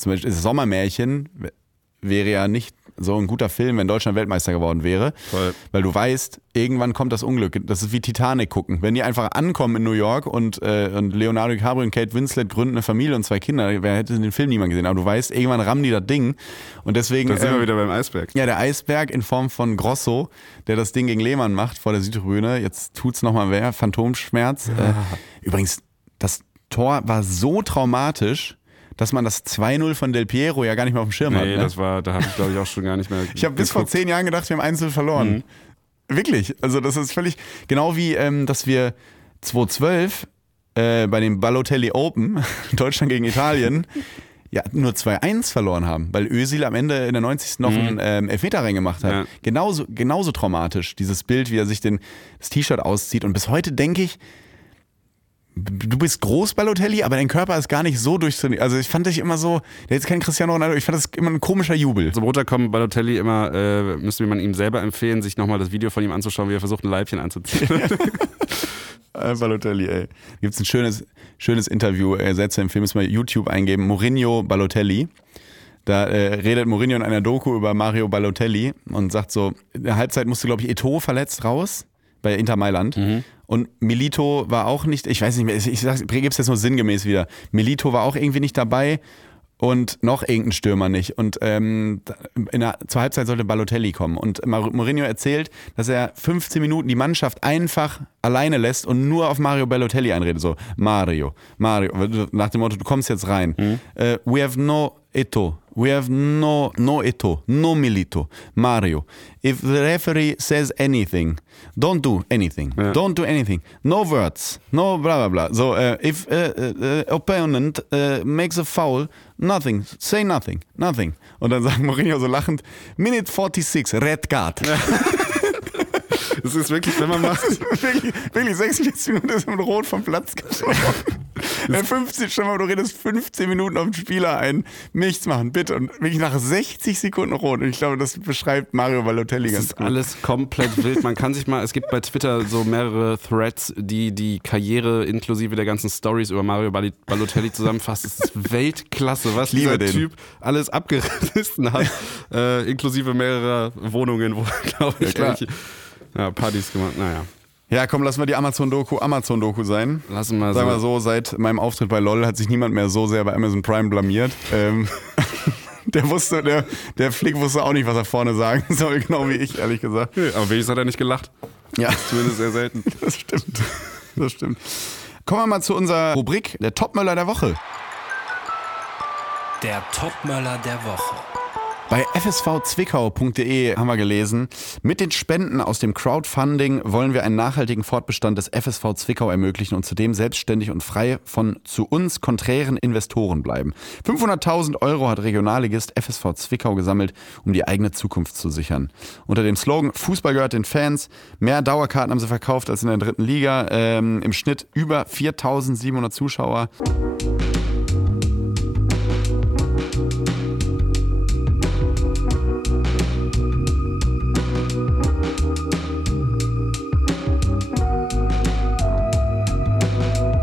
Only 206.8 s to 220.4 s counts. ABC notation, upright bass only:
X:1
M:4/4
L:1/16
Q:"Swing 16ths" 1/4=88
K:G#m
V:1 name="Upright bass" clef=bass
G,,, z G,,,4 F,,, G,,3 F,,, G,,,4- G,,, | B,,, z B,,,4 F,,, F,,,3 B,,, F,,,4- F,,, | B,,, z B,,,4 B,,, F,,,3 B,,, B,,,4- B,,, | D,, z D,,4 C,, A,,,3 z4 =G,, z |
G,,, z G,,,4 F,,, G,,3 F,,, G,,,4- G,,, |]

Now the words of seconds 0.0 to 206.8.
Zum Beispiel das Sommermärchen wäre ja nicht so ein guter Film, wenn Deutschland Weltmeister geworden wäre. Voll. Weil du weißt, irgendwann kommt das Unglück. Das ist wie Titanic gucken. Wenn die einfach ankommen in New York und, äh, und Leonardo DiCaprio und Kate Winslet gründen eine Familie und zwei Kinder, wer hätte den Film niemand gesehen? Aber du weißt, irgendwann rammen die das Ding. Und deswegen. Da sind ähm, wir wieder beim Eisberg. ja, der Eisberg in Form von Grosso, der das Ding gegen Lehmann macht vor der Südtribüne. Jetzt tut's nochmal wer. Phantomschmerz. Äh, übrigens, das Tor war so traumatisch, dass man das 2-0 von Del Piero ja gar nicht mehr auf dem Schirm hat. Nee, Ne? das war, da habe ich glaube ich auch schon gar nicht mehr. Ich habe bis vor zehn Jahren gedacht, wir haben Einzel verloren. Mhm. Wirklich. Also das ist völlig genau wie, ähm, dass wir 2012 äh, bei dem Balotelli Open, Deutschland gegen Italien, ja, nur 2-1 verloren haben, weil Özil am Ende in der 90. noch einen ähm, Elfmeter reingemacht hat. Mhm. Ja. Genauso, genauso traumatisch, dieses Bild, wie er sich den, das T-Shirt auszieht. Und bis heute denke ich, du bist groß, Balotelli, aber dein Körper ist gar nicht so durchtrainiert. Also ich fand dich immer so, der ist kein Cristiano Ronaldo, ich fand das immer ein komischer Jubel. Zum Runterkommen Balotelli immer, äh, müsste man ihm selber empfehlen, sich nochmal das Video von ihm anzuschauen, wie er versucht, ein Leibchen anzuziehen. Äh, Balotelli, ey. Gibt's ein schönes, schönes Interview, äh, Sätze im Film, müssen wir YouTube eingeben. Mourinho Balotelli. Da äh, redet Mourinho in einer Doku über Mario Balotelli und sagt so, in der Halbzeit musste, glaube ich, Eto verletzt raus bei Inter Mailand. Und Milito war auch nicht, ich weiß nicht mehr, ich, ich sag's, gib's jetzt nur sinngemäß wieder. Milito war auch irgendwie nicht dabei und noch irgendein Stürmer nicht. Und ähm, in der, zur Halbzeit sollte Balotelli kommen. Und Mourinho erzählt, dass er 15 Minuten die Mannschaft einfach alleine lässt und nur auf Mario Balotelli einredet. So, Mario, Mario, nach dem Motto, du kommst jetzt rein. Äh, we have no Eto. We have no, no Eto, no Milito. Mario, if the referee says anything, don't do anything. Ja. Don't do anything. No words. No blah blah blah. So, uh, if uh, uh, opponent uh, makes a foul, nothing. Say nothing. Nothing. Und dann sagt Mourinho so lachend, Minute 46, Red Card. Das ist wirklich, wenn man macht. wirklich, wirklich 46 Minuten ist im Rot vom Platz. Äh, 15, stell mal, du redest 15 Minuten auf den Spieler ein. Nichts machen, bitte. Und wirklich nach 60 Sekunden rot. Und ich glaube, das beschreibt Mario Balotelli Das ganz ist gut. alles komplett wild. Man kann sich mal, es gibt bei Twitter so mehrere Threads, die die Karriere inklusive der ganzen Stories über Mario Balotelli zusammenfasst. Es ist Weltklasse, was dieser den. Typ alles abgerissen hat, äh, inklusive mehrerer Wohnungen, wo, glaube ich, Ja, ja, Partys gemacht. Naja, Ja, komm, lassen wir die Amazon-Doku Amazon-Doku sein. lassen wir Sagen wir so. so, seit meinem Auftritt bei LOL hat sich niemand mehr so sehr bei Amazon Prime blamiert. Ähm, der wusste, der, der Flick wusste auch nicht, was er vorne sagen soll, genau wie ich, ehrlich gesagt. Aber wenigstens hat er nicht gelacht. Ja, Zumindest sehr selten. das stimmt. Das stimmt. Kommen wir mal zu unserer Rubrik, der Topmöller der Woche. Der Topmöller der Woche. Bei fsvzwickau.de haben wir gelesen, mit den Spenden aus dem Crowdfunding wollen wir einen nachhaltigen Fortbestand des FSV Zwickau ermöglichen und zudem selbstständig und frei von zu uns konträren Investoren bleiben. 500.000 Euro hat Regionalligist FSV Zwickau gesammelt, um die eigene Zukunft zu sichern. Unter dem Slogan Fußball gehört den Fans. Mehr Dauerkarten haben sie verkauft als in der dritten Liga. Ähm, Im Schnitt über 4.700 Zuschauer.